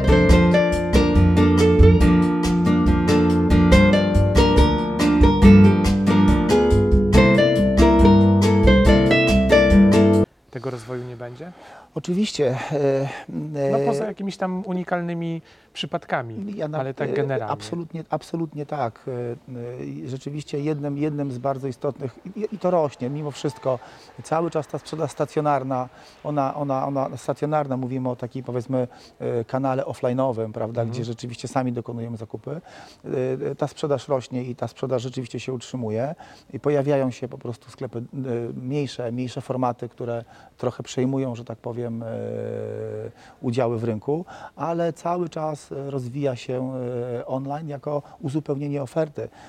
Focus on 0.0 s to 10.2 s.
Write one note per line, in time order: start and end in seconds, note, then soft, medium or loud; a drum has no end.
0.00 0.26 C3 medium
0.00 0.10 C5 medium
0.07 0.27 F2 medium
0.07 0.89 A#3 medium
0.07 0.90 D4 medium
0.07 0.90 A4 medium
0.07 kick medium
0.07 closed hi-hat soft
0.12 0.30 C5 medium
0.29 0.48 F2 medium
0.29 1.12 F3 medium
0.29 0.51 C5 medium
0.29 kick medium
0.29 cross-stick medium
0.29 closed hi-hat soft
0.51 0.92 D5 medium
0.51 closed hi-hat soft
0.72 1.11 F2 medium
0.72 closed hi-hat soft
0.93 1.33 A#3 medium
0.93 1.33 D4 medium
0.93 1.60 A#4 medium
0.93 kick medium
0.93 cross-stick medium
0.93 closed hi-hat soft
1.15 1.75 F2 loud
1.15 1.98 F3 soft
1.15 kick soft
1.15 closed hi-hat soft
1.37 1.97 A#3 medium
1.37 1.97 D4 medium
1.37 1.97 A4 medium
1.37 closed hi-hat soft
1.57 1.80 A4 medium
1.57 cross-stick medium
1.57 closed hi-hat soft
1.79 1.98 F2 loud
1.79 kick medium
1.79 closed hi-hat soft
1.83 3.26 A#4 medium
2.00 2.20 F2 medium
2.00 2.84 F3 medium
2.00 2.61 A#3 medium
2.00 2.61 D4 medium
2.00 kick medium
2.00 closed hi-hat soft
2.22 closed hi-hat soft
2.43 2.83 F2 medium
2.43 cross-stick medium
2.43 closed hi-hat soft
2.64 3.04 A#3 medium
2.64 3.04 D4 medium
2.64 closed hi-hat soft
2.86 3.46 F2 medium
2.86 3.49 F3 medium
2.86 kick medium
2.86 closed hi-hat soft
3.07 3.47 A#3 soft
3.07 3.47 D4 medium
3.07 3.47 A4 medium
3.07 cross-stick medium
3.07 closed hi-hat soft
3.29 closed hi-hat soft
3.50 3.70 F2 medium
3.50 4.32 F3 medium
3.50 4.32 A#3 medium
3.50 4.33 D4 medium
3.50 kick soft
3.50 closed hi-hat soft
3.71 4.55 G2 medium
3.71 3.91 G2 medium
3.71 3.91 C5 loud
3.71 kick medium
3.71 cross-stick medium
3.71 closed hi-hat soft
3.93 4.32 D5 loud
3.93 closed hi-hat soft
4.14 4.54 G2 medium
4.14 closed hi-hat soft
4.35 4.96 F3 medium
4.35 4.96 A#3 medium
4.35 4.96 D4 medium
4.35 4.57 A#4 medium
4.35 kick medium
4.35 cross-stick medium
4.35 closed hi-hat soft
4.56 5.17 D2 medium
4.56 5.40 D3 medium
4.56 5.22 A#4 medium
4.56 kick medium
4.56 closed hi-hat soft
4.78 closed hi-hat soft
4.99 5.27 F3 soft
4.99 5.27 A#3 soft
4.99 5.27 D4 medium
4.99 cross-stick medium
4.99 closed hi-hat soft
5.21 5.41 G2 medium
5.21 5.44 A#4 medium
5.21 kick medium
5.21 closed hi-hat soft
5.42 6.26 G2 soft
5.42 5.62 G2 loud
5.42 5.85 F3 medium
5.42 5.85 A#3 medium
5.42 5.85 D4 medium
5.42 5.65 A4 medium
5.42 kick medium
5.42 closed hi-hat soft
5.64 6.08 G4 medium
5.64 closed hi-hat soft
5.84 6.25 G2 medium
5.84 cross-stick medium
5.84 closed hi-hat soft
6.06 6.46 F3 medium
6.06 6.46 A#3 medium
6.06 6.47 D4 medium
6.06 6.69 A#4 medium
6.06 closed hi-hat soft
6.27 6.68 D2 medium
6.27 6.69 D3 medium
6.27 kick medium
6.27 closed hi-hat soft
6.49 7.10 B3 medium
6.49 7.10 F4 medium
6.49 7.11 G#4 medium
6.49 cross-stick medium
6.49 closed hi-hat soft
6.70 6.91 G2 medium
6.70 closed hi-hat soft
6.91 7.12 G2 medium
6.91 kick medium
6.91 closed hi-hat soft
7.13 7.34 C2 loud
7.13 7.97 C3 medium
7.13 7.56 A#3 medium
7.13 7.56 E4 medium
7.13 7.57 A4 medium
7.13 kick medium
7.13 cross-stick medium
7.13 closed hi-hat soft
7.17 7.36 C5 medium
7.34 7.81 D5 medium
7.34 closed hi-hat soft
7.55 7.96 C2 medium
7.55 closed hi-hat soft
7.77 8.39 A#3 medium
7.77 8.39 E4 medium
7.77 kick soft
7.77 cross-stick medium
7.77 closed hi-hat soft
7.82 8.02 A#4 medium
7.99 8.60 G2 medium
7.99 8.84 G2 medium
7.99 kick medium
7.99 closed hi-hat soft
8.05 8.67 A#4 medium
8.20 closed hi-hat soft
8.42 8.70 A#3 soft
8.42 8.70 E4 medium
8.42 8.71 A4 medium
8.42 cross-stick medium
8.42 closed hi-hat soft
8.63 8.83 C2 medium
8.63 kick soft
8.63 closed hi-hat soft
8.67 8.85 C5 medium
8.84 9.05 C2 medium
8.84 9.69 C3 soft
8.84 9.28 A#3 medium
8.84 9.28 E4 medium
8.84 9.28 A4 medium
8.84 kick medium
8.84 closed hi-hat soft
8.88 9.07 D5 medium
9.06 closed hi-hat soft
9.11 9.52 E5 loud
9.27 9.68 C2 medium
9.27 cross-stick soft
9.27 closed hi-hat soft
9.48 9.89 A#3 medium
9.48 9.89 E4 medium
9.48 9.89 A4 medium
9.48 10.11 D5 medium
9.48 closed hi-hat soft
9.70 10.24 G2 medium
9.70 kick soft
9.70 closed hi-hat soft
9.92 10.24 A#3 medium
9.92 10.24 E4 medium
9.92 10.24 A4 medium
9.92 cross-stick medium
9.92 closed hi-hat soft
10.13 closed hi-hat soft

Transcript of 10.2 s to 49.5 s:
tego rozwoju nie będzie? Oczywiście. e, No e, poza jakimiś tam unikalnymi przypadkami, Ja na- ale tak generalnie. Absolutnie, absolutnie tak. E, e, Rzeczywiście jednym, jednym z bardzo istotnych, i, to rośnie mimo wszystko, cały czas ta sprzedaż stacjonarna, ona, ona, ona stacjonarna, mówimy o takiej powiedzmy e, kanale offline'owym, prawda, Mhm. gdzie rzeczywiście sami dokonujemy zakupy. Ta sprzedaż rośnie i ta sprzedaż rzeczywiście się utrzymuje i pojawiają się po prostu sklepy mniejsze, mniejsze formaty, które trochę przejmują, że tak powiem, udziały w rynku, ale cały czas rozwija się e, online jako uzupełnienie oferty